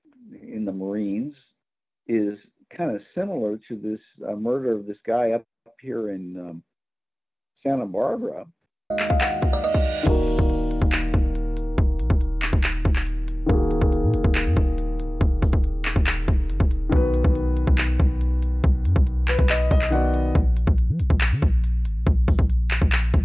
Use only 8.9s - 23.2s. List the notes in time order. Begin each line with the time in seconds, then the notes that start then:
Already playing: D#2 D#3 G#3 A#3 F#4 G#4 D#5
8.99 clap, closed hi-hat
9.10 F5, kick
9.21 F#5, clap, closed hi-hat, reverse cymbal
9.42 kick, closed hi-hat
9.53 D5
9.64 D#5, closed hi-hat
9.74 kick
9.85 closed hi-hat
10.03 D#1 D#3 A#3, kick, closed hi-hat, crash
10.08 F#4 A#4
10.28 closed hi-hat
10.39 D#1, kick
10.50 closed hi-hat
10.71 closed hi-hat
10.82 D#1, kick
10.92 clap, closed hi-hat
11.14 D#1, kick, closed hi-hat
11.35 closed hi-hat
11.57 closed hi-hat
11.78 D#1, kick, closed hi-hat
11.99 A#1, closed hi-hat
12.10 D#1, kick
12.21 closed hi-hat
12.42 clap, closed hi-hat
12.53 D#1, kick
12.64 clap, closed hi-hat
12.85 D#1, kick, closed hi-hat
12.96 clap
13.07 closed hi-hat
13.28 closed hi-hat
13.46 D#1 D#3 A#3, kick, closed hi-hat
13.51 F#4 G#4
13.71 closed hi-hat
13.82 D#1, kick
13.92 closed hi-hat
14.03 A#2
14.14 D#1, closed hi-hat
14.24 D#1, kick
14.35 clap, closed hi-hat
14.46 F#2
14.57 D#1, kick, closed hi-hat
14.78 closed hi-hat
15.00 D1, closed hi-hat
15.10 D#1
15.21 D#1, kick, closed hi-hat
15.42 D#1, kick, open hi-hat
15.53 kick
15.64 closed hi-hat
15.85 clap, closed hi-hat
15.96 D#1, kick
16.07 clap, closed hi-hat
16.28 D#1, kick, closed hi-hat
16.50 F#1, closed hi-hat
16.60 D#1, kick
16.71 closed hi-hat
16.89 B1 D#3 B3, kick, closed hi-hat
16.94 F#4 B4
17.14 closed hi-hat
17.24 B1, kick
17.35 closed hi-hat
17.57 closed hi-hat
17.67 B1, kick
17.78 clap, closed hi-hat
18.00 B1, kick, closed hi-hat
18.21 closed hi-hat
18.42 closed hi-hat
18.64 B1, kick, closed hi-hat
18.85 F#2, closed hi-hat
18.96 B1, kick
19.07 closed hi-hat
19.28 B4, clap, closed hi-hat
19.39 B1, kick
19.49 D#5, clap, closed hi-hat
19.71 B1 D#5, kick, closed hi-hat
19.82 clap
19.90 D#3 B3 F#4 D5 F#5, closed hi-hat
20.14 closed hi-hat
20.35 A#1, kick, closed hi-hat
20.57 closed hi-hat
20.67 A#1, kick
20.78 closed hi-hat
20.89 F3
20.99 A#1, closed hi-hat
21.10 A#1, kick
21.21 clap, closed hi-hat
21.31 D3
21.42 A#1, kick, closed hi-hat
21.64 closed hi-hat
21.85 G#1, closed hi-hat
21.96 A#1
22.07 A#1, kick, closed hi-hat
22.28 A#1, kick, open hi-hat
22.39 kick
22.50 closed hi-hat
22.71 clap, closed hi-hat
22.82 A#1, kick
22.92 clap, closed hi-hat
23.14 A#1, kick, closed hi-hat